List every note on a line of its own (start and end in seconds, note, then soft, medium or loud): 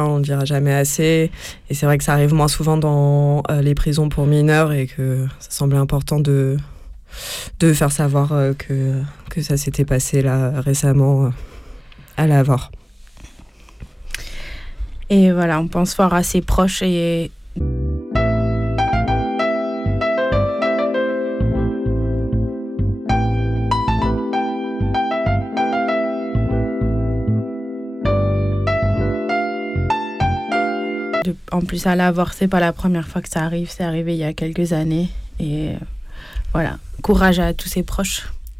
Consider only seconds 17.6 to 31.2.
17.60 18.17 B3 medium
17.60 18.17 D4 medium
17.60 18.15 E4 medium
17.60 18.17 G4 medium
17.60 18.16 B4 medium
17.69 17.84 B1 loud
17.84 17.95 D2 medium
18.11 18.84 A1 medium
18.11 19.02 A3 medium
18.11 19.03 C4 medium
18.11 19.04 E4 medium
18.15 19.05 G4 medium
18.15 19.06 B4 medium
18.15 18.79 E5 loud
18.78 18.86 G5 loud
18.88 18.92 G5 medium
18.93 19.03 A1 loud
18.93 18.98 F5 loud
19.04 20.57 A3 medium
19.04 20.58 C4 medium
19.04 20.59 E4 medium
19.04 19.40 G5 loud
19.08 19.19 A1 loud
19.08 20.60 G4 medium
19.08 20.61 B4 medium
19.39 20.00 E5 loud
19.86 19.96 G1 medium
20.01 20.16 E5 medium
20.18 20.32 C5 medium
20.32 20.42 G1 loud
20.32 20.64 D5 loud
20.59 21.50 A3 medium
20.59 21.51 C4 medium
20.59 21.51 E4 medium
20.59 20.79 E5 loud
20.64 21.52 G4 medium
20.64 21.53 C5 medium
20.79 20.84 D5 medium
20.94 22.13 C5 medium
21.40 21.50 A1 loud
21.51 21.66 A1 medium
21.51 23.04 A3 medium
21.51 23.05 C4 medium
21.51 23.06 E4 medium
21.57 23.07 G4 medium
21.57 23.08 C5 medium
21.86 22.24 A1 medium
22.32 22.43 A1 medium
22.79 22.90 G1 medium
23.06 23.79 A1 loud
23.06 23.97 A3 medium
23.06 23.98 C4 medium
23.06 23.99 E4 medium
23.06 23.67 G5 loud
23.11 24.00 G4 medium
23.11 24.01 B4 medium
23.71 23.86 B5 loud
23.87 23.98 A1 loud
23.87 24.03 A5 loud
23.98 25.51 A3 medium
23.98 25.52 C4 medium
23.98 25.53 E4 medium
23.98 24.09 B5 loud
24.03 24.13 A1 medium
24.03 25.54 G4 medium
24.03 25.55 B4 loud
24.33 24.93 G5 medium
24.80 24.90 G1 medium
24.94 25.11 G5 medium
25.11 25.27 E5 medium
25.26 25.37 G1 loud
25.26 25.33 F5 medium
25.53 26.44 A3 medium
25.53 26.45 C4 medium
25.53 26.46 E4 medium
25.57 26.47 G4 medium
25.57 26.48 B4 loud
25.57 25.72 G5 loud
25.73 25.87 F5 medium
25.88 27.08 E5 medium
26.35 26.45 A1 loud
26.45 27.99 A3 medium
26.45 28.00 C4 medium
26.45 28.01 E4 medium
26.50 26.61 A1 medium
26.50 28.02 G4 medium
26.50 28.02 B4 medium
26.81 27.19 A1 loud
27.27 27.38 A2 medium
28.01 28.74 G1 loud
28.01 28.92 A3 medium
28.01 28.93 D4 medium
28.01 28.94 F4 medium
28.05 28.95 G4 medium
28.05 28.96 B4 medium
28.05 28.69 D5 medium
28.67 29.30 E5 loud
28.82 28.92 G1 loud
28.93 29.08 G1 medium
28.93 30.46 A3 medium
28.93 30.47 D4 medium
28.93 30.48 F4 medium
28.99 30.49 G4 medium
28.99 30.50 B4 loud
29.29 29.87 F5 loud
29.75 29.85 F1 medium
29.90 30.22 A5 loud
30.20 30.32 F1 loud
30.20 30.53 G5 loud
30.48 31.22 A3 medium
30.48 31.22 D4 medium
30.48 31.22 F4 medium
30.48 31.16 F5 loud
30.54 31.22 G4 medium
30.54 31.22 B4 medium
31.13 31.22 E5 medium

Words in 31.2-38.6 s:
en plus à l'avoir, c'est pas la première fois que ça arrive, c'est arrivé il y a quelques années. Et euh, voilà, courage à tous ses proches.